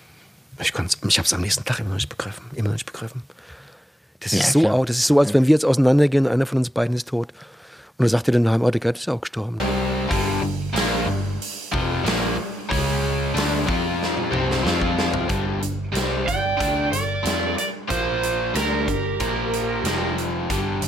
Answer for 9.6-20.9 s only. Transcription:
9.60 10.06 C2 medium
9.60 10.09 C3 medium
9.60 10.08 G3 medium
9.60 10.09 C4 loud
10.08 10.40 G1 medium
10.08 10.41 G2 medium
10.08 10.41 D3 medium
10.08 10.41 G3 loud
10.08 kick loud
10.08 open hi-hat medium
10.42 10.72 G1 medium
10.42 10.68 G2 medium
10.42 10.69 D3 medium
10.74 11.05 A#1 loud
10.74 11.06 A#2 medium
10.74 11.07 F3 medium
10.74 11.07 A#3 loud
10.74 snare loud
10.74 open hi-hat medium
11.06 11.37 G1 medium
11.06 11.34 G2 medium
11.06 11.34 D3 medium
11.42 open hi-hat medium
11.72 12.03 F1 medium
11.72 12.04 F2 medium
11.72 12.03 C3 medium
11.72 12.03 F3 loud
11.72 kick loud
12.03 12.35 A#1 medium
12.03 12.36 A#2 medium
12.03 12.36 F3 loud
12.03 12.36 A#3 loud
12.03 open hi-hat medium
12.08 snare loud
12.37 muted overdriven electric guitar stroke medium
12.37 muted picked electric bass stroke soft
12.69 13.31 C#2 medium
12.69 13.33 C#3 loud
12.69 13.34 G#3 loud
12.69 13.34 C#4 loud
12.69 kick loud
12.69 open hi-hat medium
13.34 13.65 D2 loud
13.34 13.66 D3 medium
13.34 13.66 A3 loud
13.34 13.66 D4 medium
13.34 open hi-hat medium
13.38 snare loud
13.67 14.29 F2 medium
13.67 14.31 F3 medium
13.67 14.31 C4 medium
13.67 14.32 F4 medium
13.67 kick medium
14.03 snare medium
14.17 high tom soft
14.31 14.62 C2 medium
14.31 14.63 C3 medium
14.31 14.63 G3 medium
14.31 14.63 C4 medium
14.31 mid tom medium
14.51 snare medium
14.63 15.26 F2 loud
14.63 15.28 F3 medium
14.63 15.28 C4 medium
14.63 15.29 F4 loud
14.63 snare loud
14.81 kick medium
14.99 snare medium
15.14 floor tom medium
15.28 15.60 G1 medium
15.28 15.59 G2 medium
15.28 15.60 D3 medium
15.28 15.61 G3 medium
15.28 kick loud
15.28 closed hi-hat medium
15.61 15.93 G1 medium
15.61 15.87 G2 medium
15.61 15.88 D3 medium
15.61 closed hi-hat medium
15.93 16.24 C2 medium
15.93 16.25 C3 medium
15.93 16.25 G3 medium
15.93 16.25 C4 medium
15.93 closed hi-hat medium
15.97 snare medium
16.25 16.58 G1 medium
16.25 16.52 G2 soft
16.25 16.52 D3 medium
16.25 16.87 D5 medium
16.25 16.88 G5 medium
16.25 kick medium
16.25 closed hi-hat medium
16.57 16.90 D2 medium
16.57 16.90 D3 medium
16.57 16.90 A3 medium
16.57 16.90 D4 medium
16.57 kick loud
16.57 closed hi-hat medium
16.91 17.22 G1 medium
16.91 17.18 G2 medium
16.91 17.18 D3 medium
16.91 17.54 A#4 medium
16.91 17.57 D5 medium
16.91 closed hi-hat medium
17.23 17.55 F2 medium
17.23 17.55 F3 medium
17.23 17.55 C4 medium
17.23 17.56 F4 medium
17.23 closed hi-hat medium
17.27 snare loud
17.58 17.68 A#4 medium
17.58 17.67 D5 medium
17.58 closed hi-hat medium
17.88 18.51 A#1 medium
17.88 18.53 A#2 medium
17.88 18.53 F3 medium
17.88 18.53 A#3 medium
17.88 18.51 F4 medium
17.88 18.56 C5 medium
17.88 kick loud
17.88 closed hi-hat medium
18.23 closed hi-hat medium
18.53 18.85 D2 medium
18.53 18.85 D3 medium
18.53 18.86 A3 medium
18.53 18.86 D4 medium
18.53 20.13 G4 medium
18.53 20.14 A#4 medium
18.53 snare loud
18.53 closed hi-hat medium
18.88 19.18 G1 medium
18.88 19.13 G2 soft
18.88 19.14 D3 medium
18.88 kick medium
18.88 closed hi-hat medium
19.20 19.81 A#1 medium
19.20 19.84 A#2 medium
19.20 19.84 F3 medium
19.20 19.84 A#3 medium
19.20 kick medium
19.20 closed hi-hat medium
19.53 closed hi-hat medium
19.84 20.45 F1 medium
19.84 20.49 F2 medium
19.84 20.49 C3 medium
19.84 20.50 F3 loud
19.84 snare loud
19.84 closed hi-hat medium
20.18 closed hi-hat soft
20.50 20.80 G1 medium
20.50 20.81 G2 medium
20.50 20.81 D3 medium
20.50 20.82 G3 medium
20.50 kick loud
20.50 closed hi-hat medium
20.82 20.87 G1 medium
20.82 20.87 G2 medium
20.82 20.87 D3 medium
20.82 closed hi-hat medium

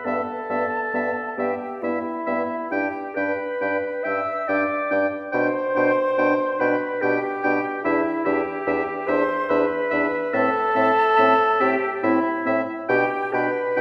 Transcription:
0.05 0.21 G2 soft
0.05 0.21 B3 soft
0.05 1.37 A4 medium
0.05 0.23 E5 soft
0.05 1.39 A5 medium
0.49 0.65 G2 soft
0.49 0.66 B3 soft
0.49 0.66 E5 soft
0.94 1.10 G2 soft
0.94 1.10 B3 soft
0.94 1.11 E5 soft
1.37 1.54 G2 soft
1.37 1.54 B3 soft
1.37 1.83 G4 medium
1.37 1.55 E5 soft
1.37 1.84 G5 soft
1.82 1.99 G2 soft
1.82 1.99 B3 soft
1.82 2.70 E4 medium
1.82 2.73 E5 medium
1.82 1.99 E5 soft
2.27 2.43 G2 soft
2.27 2.43 B3 soft
2.27 2.43 E5 soft
2.70 2.88 G2 medium
2.70 2.88 D4 soft
2.70 3.16 G4 medium
2.70 3.15 G5 medium
2.70 2.88 G5 soft
3.15 3.32 G2 soft
3.15 3.33 D4 soft
3.15 4.05 B4 medium
3.15 3.32 G5 soft
3.15 3.77 B5 medium
3.61 3.77 G2 soft
3.61 3.77 D4 soft
3.61 3.77 G5 soft
4.04 4.22 G2 soft
4.04 4.21 D4 soft
4.04 4.49 E5 medium
4.04 4.20 G5 soft
4.04 4.51 E6 medium
4.48 4.65 G2 medium
4.48 4.65 D4 soft
4.48 5.05 D5 medium
4.48 4.64 G5 soft
4.48 5.06 D6 medium
4.91 5.08 G2 soft
4.91 5.07 D4 soft
4.91 5.07 G5 soft
5.32 5.50 B2 medium
5.32 5.50 D4 soft
5.32 6.61 C5 medium
5.32 5.48 G5 medium
5.32 6.61 C6 medium
5.75 5.93 B2 medium
5.75 5.91 D4 soft
5.75 5.92 G5 soft
6.18 6.34 B2 medium
6.18 6.34 D4 soft
6.18 6.34 G5 soft
6.59 6.77 B2 medium
6.59 6.76 D4 soft
6.59 7.03 B4 medium
6.59 6.76 G5 soft
6.59 7.01 B5 medium
7.02 7.19 B2 medium
7.02 7.19 D4 medium
7.02 7.84 G4 medium
7.02 7.83 G5 medium
7.02 7.18 G5 medium
7.44 7.61 B2 medium
7.44 7.60 D4 medium
7.44 7.60 G5 medium
7.84 8.01 E2 medium
7.84 8.01 D4 medium
7.84 8.27 E4 medium
7.84 8.25 E5 medium
7.84 8.01 E5 medium
8.25 8.42 E2 medium
8.25 8.43 D4 medium
8.25 9.09 G4 medium
8.25 8.41 E5 soft
8.25 9.11 G5 medium
8.67 8.83 E2 medium
8.67 8.83 D4 medium
8.67 8.83 E5 medium
9.08 9.24 E2 medium
9.08 9.24 D4 medium
9.08 9.51 C5 medium
9.08 9.24 E5 medium
9.08 9.51 C6 medium
9.49 9.66 E2 medium
9.49 9.66 D4 medium
9.49 10.35 B4 medium
9.49 9.66 E5 medium
9.49 10.34 B5 medium
9.90 10.08 E2 medium
9.90 10.08 D4 medium
9.90 10.06 E5 medium
10.33 10.50 A2 medium
10.33 10.49 C4 medium
10.33 11.63 A4 loud
10.33 10.49 E5 medium
10.33 11.62 A5 medium
10.75 10.92 A2 medium
10.75 10.91 C4 medium
10.75 10.92 E5 medium
11.17 11.35 A2 medium
11.17 11.34 C4 medium
11.17 11.33 E5 medium
11.60 11.77 A2 medium
11.60 11.76 C4 medium
11.60 11.91 G4 medium
11.60 11.76 E5 medium
11.60 12.06 G5 medium
12.03 12.20 A2 medium
12.03 12.20 C4 medium
12.03 12.60 E4 medium
12.03 12.19 E5 medium
12.03 12.62 E5 medium
12.46 12.63 A2 medium
12.46 12.62 C4 medium
12.46 12.62 E5 medium
12.89 13.05 B2 medium
12.89 13.05 D4 medium
12.89 13.34 G4 medium
12.89 13.05 G5 medium
12.89 13.36 G5 medium
13.33 13.49 B2 medium
13.33 13.49 D4 medium
13.33 13.81 B4 medium
13.33 13.50 G5 medium
13.33 13.81 B5 medium
13.76 13.81 B2 medium
13.76 13.81 D4 medium
13.76 13.81 G5 medium

